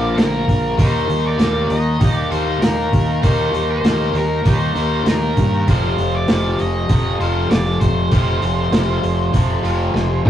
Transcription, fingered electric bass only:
Already playing: A#1
0.18 A#1
0.48 A#1
0.79 D#2
1.09 D#2
1.40 D#2
1.70 D#2
2.01 D#2
2.32 D#2
2.61 D#2
2.93 D#2
3.24 D#2
3.53 D#2
3.83 D#2
4.13 D#2
4.46 D#2
4.75 D#2
5.05 D#2
5.37 G2
5.68 F1
5.98 F1
6.29 F1
6.60 F1
6.90 F1
7.20 F1
7.50 F1
7.81 F1
8.12 F1
8.42 F1
8.72 F1
9.03 F1
9.34 F1
9.63 F1
9.93 F1
10.23 A1

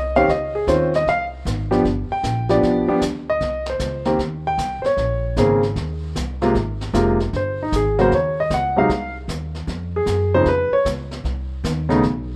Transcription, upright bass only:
Already playing: C2
0.28 C#2
0.67 D#2
1.06 C2
1.45 G#1
1.85 G1
2.10 muted upright bass stroke
2.23 A#1
2.62 B1
2.88 muted upright bass stroke
3.02 D2
3.41 C2
3.79 C#2
4.19 D#2
4.58 C2
4.83 muted upright bass stroke
4.97 A#1
5.36 G#1
5.76 D#2
6.16 C2
6.54 G#1
6.93 F1
7.33 G1
7.72 G#1
8.11 D#2
8.50 C#2
8.89 C2
9.28 D#2
9.67 F2
10.06 F#2
10.45 F2
10.71 muted upright bass stroke
10.85 C#2
11.24 C2
11.64 D#2
12.03 B1

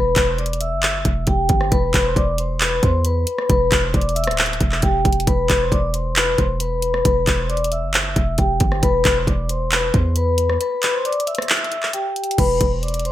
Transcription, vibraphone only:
Already playing: B4 B5
0.38 D5 D6
0.61 E5 E6
1.27 G4 G5
1.71 B4 B5
2.05 C5 C6
2.16 D5 D6
2.39 C5 C6
2.61 B4 B5
2.82 C5 C6
3.06 B4 B5
3.50 B4 B5
3.94 D5 D6
4.15 E5 E6
4.83 G4 G5
5.27 B4 B5
5.61 C5 C6
5.71 D5 D6
5.94 C5 C6
6.16 B4 B5
6.38 C5 C6
6.61 B4 B5
7.05 B4 B5
7.39 C5
7.49 D5 D6
7.72 E5 E6
8.39 G4 G5
8.83 B4 B5
9.17 C6
9.27 D5 D6
9.50 C5 C6
9.72 B4 B5
9.94 C5 C6
10.17 B4 B5
10.61 B4 B5
10.94 C5
11.05 D5 D6
11.27 E5 E6
11.94 G4 G5
12.38 B4 B5
12.82 D5 D6
13.05 C5 C6

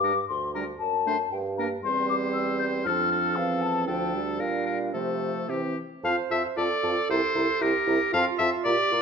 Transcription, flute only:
Already playing: D6
0.28 C6
0.54 A#5
0.79 A5
1.32 G5
1.58 A#5
1.83 C6
2.09 D6
2.33 E6
2.59 G6
2.85 F6
3.36 F5
3.62 A5
3.87 G5
4.39 F5
4.94 C5
6.04 A5
6.31 A5
6.57 A5
6.83 A5
7.10 A#5
7.36 A#5
7.61 A#5
7.88 A#5
8.14 A5
8.39 A5
8.65 A#5
8.93 A#5

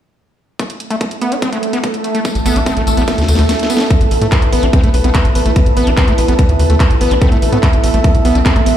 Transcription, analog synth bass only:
2.35 A1
2.46 A1
2.56 A1
2.77 A1
2.87 A1
2.97 A1
3.18 D2
3.28 D2
3.39 D2
4.01 A1
4.11 A1
4.21 A2
4.42 A1
4.53 A1
4.63 A1
4.84 B1
4.94 B1
5.04 B1
5.25 A1
5.35 A1
5.46 A1
5.66 A1
5.77 A1
5.87 A1
6.08 A1
6.18 A1
6.28 A1
6.49 D2
6.59 D2
6.70 D2
6.90 A1
7.01 A1
7.11 A1
7.32 A1
7.42 A1
7.53 A2
7.73 A1
7.84 A1
7.94 A1
8.15 B1
8.25 B1
8.35 B1
8.56 A1
8.66 A1

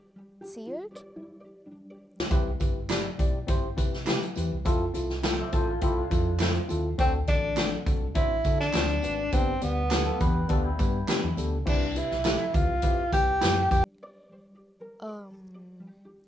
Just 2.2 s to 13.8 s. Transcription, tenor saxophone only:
7.00 C4
7.28 D4
8.15 E4
8.60 D4
9.34 C4
9.63 B3
11.68 D4
11.97 E4
12.55 F4
13.13 G4
13.71 G4

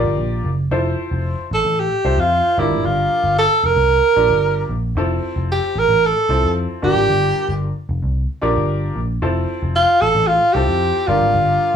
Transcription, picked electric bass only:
0.04 G1
0.18 A#1
0.44 F#1
0.71 F1
1.11 F1
1.51 A1
1.65 A1
2.05 C2
2.17 F2
2.58 G1
2.71 G#1
2.84 G1
3.24 G1
3.63 F1
3.76 C2
4.17 A#1
4.29 G1
4.69 A#1
4.95 F1
5.36 F1
5.76 A1
5.89 A1
6.29 C2
6.43 F2
6.83 G1
6.96 G#1
7.10 G1
7.49 G1
7.89 F1
8.03 C2
8.43 A#1
8.57 G1
8.96 A#1
9.22 F1
9.62 F1
10.02 A1
10.15 A1
10.55 C2
10.68 F2
11.08 G1
11.21 G#1
11.34 G1

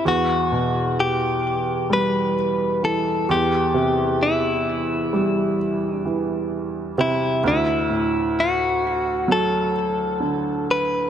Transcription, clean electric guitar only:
0.08 F#4
1.00 G4
1.93 B4
2.85 A4
3.31 G4
4.23 E4
5.96 D4
7.01 E4
7.48 E4
8.40 F#4
9.32 A4
10.71 B4

